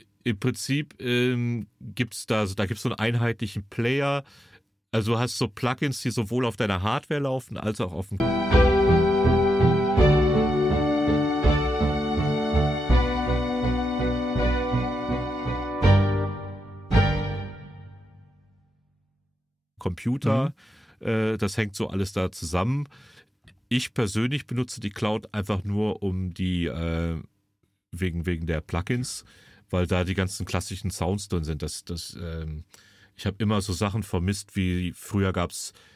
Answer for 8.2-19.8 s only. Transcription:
8.20 9.98 G3 medium
8.20 9.99 B3 medium
8.20 8.52 E4 medium
8.20 9.98 B4 medium
8.20 9.99 E5 medium
8.20 9.95 G5 medium
8.51 8.60 E1 medium
8.51 8.60 E2 medium
8.51 8.86 G4 medium
8.51 9.24 G4 medium
8.51 8.85 B4 medium
8.51 taiko medium
8.88 8.97 E1 medium
8.88 8.96 E2 medium
8.88 8.96 G4 medium
8.88 8.96 G4 soft
9.24 9.33 E1 soft
9.24 9.33 E2 medium
9.24 9.33 E4 medium
9.24 9.32 G4 medium
9.24 9.98 G4 medium
9.60 9.70 E1 medium
9.60 9.69 E2 medium
9.60 9.68 G4 medium
9.60 9.69 G4 medium
9.96 10.05 D2 medium
9.96 10.06 D2 medium
9.96 11.04 D3 medium
9.96 15.80 D4 medium
9.96 15.83 F#4 medium
9.96 10.71 F#4 medium
9.96 10.31 A4 medium
9.96 12.91 A4 medium
9.96 10.32 D5 medium
9.96 15.80 D5 medium
9.96 15.60 F#5 medium
9.96 taiko medium
10.34 10.42 D2 soft
10.34 10.43 D2 soft
10.34 10.42 A4 soft
10.70 10.79 D2 soft
10.70 11.42 D4 medium
10.70 10.80 F#4 soft
10.70 10.78 A4 soft
11.07 11.15 D2 soft
11.07 11.18 D2 soft
11.07 11.15 A4 soft
11.07 11.16 A4 soft
11.43 11.52 D2 medium
11.43 11.53 D2 medium
11.43 11.80 D4 medium
11.43 11.78 A4 medium
11.43 11.80 D5 medium
11.43 taiko medium
11.80 11.89 D2 soft
11.80 12.74 A3 medium
11.80 11.88 A4 soft
11.84 11.92 A4 soft
12.17 12.26 D2 soft
12.17 12.26 F#4 soft
12.17 12.25 A4 soft
12.53 12.61 D2 soft
12.53 12.63 D2 soft
12.53 12.62 A4 soft
12.90 12.98 B1 soft
12.90 12.98 B2 soft
12.90 15.43 B3 medium
12.90 13.25 B4 soft
12.90 15.83 B4 soft
12.90 13.24 D5 soft
12.90 taiko medium
13.27 13.36 B1 soft
13.27 13.35 B2 soft
13.27 13.35 B4 soft
13.27 13.38 B4 soft
13.63 13.72 B1 soft
13.63 13.71 B2 soft
13.63 13.74 F#4 soft
13.63 13.71 B4 soft
14.00 14.08 B1 soft
14.00 14.08 B2 soft
14.00 14.08 B4 soft
14.00 14.10 B4 soft
14.35 14.44 B1 soft
14.35 14.45 B2 soft
14.35 14.71 B4 soft
14.35 14.71 D5 soft
14.35 taiko medium
14.73 14.81 B1 soft
14.73 14.82 B2 soft
14.73 14.82 B4 soft
15.08 15.16 B1 soft
15.08 15.17 B2 soft
15.08 15.19 F#4 soft
15.08 15.20 B4 soft
15.46 15.54 B1 soft
15.46 15.54 B2 soft
15.46 15.55 B4 soft
15.46 15.56 B4 soft
15.82 16.03 G1 medium
15.82 16.03 G2 medium
15.82 16.04 G2 soft
15.82 16.16 G3 medium
15.82 16.23 D4 medium
15.82 16.24 G4 medium
15.82 16.24 A#4 medium
15.82 16.03 A#4 medium
15.82 16.23 D5 medium
15.82 16.04 D5 medium
15.82 16.04 G5 soft
15.82 taiko soft
16.92 17.33 G1 medium
16.92 17.34 G2 medium
16.92 17.27 G2 soft
16.92 17.34 A#4 medium
16.92 17.35 D5 medium
16.92 17.34 G5 medium
16.92 taiko soft

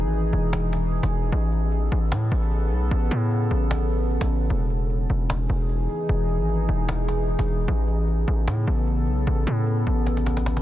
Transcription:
0.00 0.32 G#1 loud
0.00 1.29 E3 medium
0.00 1.29 D#4 medium
0.00 1.29 G#4 loud
0.13 cajon slap soft
0.33 1.00 E1 loud
0.33 cajon slap soft
0.53 cajon slap loud
0.73 cajon slap medium
0.93 cajon slap soft
1.03 1.31 E1 loud
1.03 cajon slap medium
1.12 cajon slap soft
1.32 1.90 A1 loud
1.32 4.47 C#3 medium
1.32 4.47 B3 medium
1.32 4.47 A4 loud
1.32 cajon slap soft
1.52 cajon slap soft
1.72 cajon slap soft
1.92 2.13 A1 loud
1.92 cajon slap soft
2.12 2.31 A2 loud
2.12 cajon slap loud
2.18 cajon slap soft
2.25 cajon slap soft
2.32 2.73 A1 loud
2.52 cajon slap soft
2.71 2.90 B1 loud
2.71 cajon slap soft
2.91 3.10 A1 loud
2.91 cajon slap soft
3.11 3.49 A2 loud
3.11 cajon slap soft
3.31 cajon slap soft
3.51 4.18 A1 loud
3.51 cajon slap soft
3.71 cajon slap loud
3.91 cajon slap soft
4.11 cajon slap soft
4.21 4.49 A1 loud
4.21 cajon slap medium
4.50 5.07 E1 loud
4.50 7.65 E3 medium
4.50 7.65 D#4 medium
4.50 7.65 G#4 loud
4.50 cajon slap soft
4.70 cajon slap soft
4.90 cajon slap soft
5.10 5.48 E1 loud
5.10 cajon slap soft
5.30 cajon slap loud
5.36 cajon slap soft
5.43 cajon slap soft
5.50 5.88 E1 loud
5.69 cajon slap soft
5.89 cajon slap soft
6.09 6.41 E1 loud
6.09 cajon slap soft
6.29 cajon slap soft
6.40 6.67 G#1 loud
6.49 cajon slap soft
6.69 7.36 E1 loud
6.69 cajon slap soft
6.89 cajon slap loud
7.08 cajon slap medium
7.28 cajon slap soft
7.39 7.67 E1 loud
7.39 cajon slap medium
7.48 cajon slap soft
7.68 8.25 A1 loud
7.68 10.62 C#3 medium
7.68 10.62 B3 medium
7.68 10.62 A4 loud
7.68 cajon slap soft
7.88 cajon slap soft
8.08 cajon slap soft
8.28 8.49 A1 loud
8.28 cajon slap soft
8.48 8.66 A2 loud
8.48 cajon slap loud
8.54 cajon slap soft
8.61 cajon slap soft
8.67 9.09 A1 loud
8.87 cajon slap soft
9.07 9.26 B1 loud
9.07 cajon slap soft
9.27 9.46 A1 loud
9.27 cajon slap soft
9.47 9.85 A2 loud
9.47 cajon slap soft
9.67 cajon slap soft
9.87 10.62 A1 loud
9.87 cajon slap soft
10.06 cajon slap medium
10.17 cajon slap medium
10.26 cajon slap medium
10.37 cajon slap medium
10.46 cajon slap loud
10.57 cajon slap medium

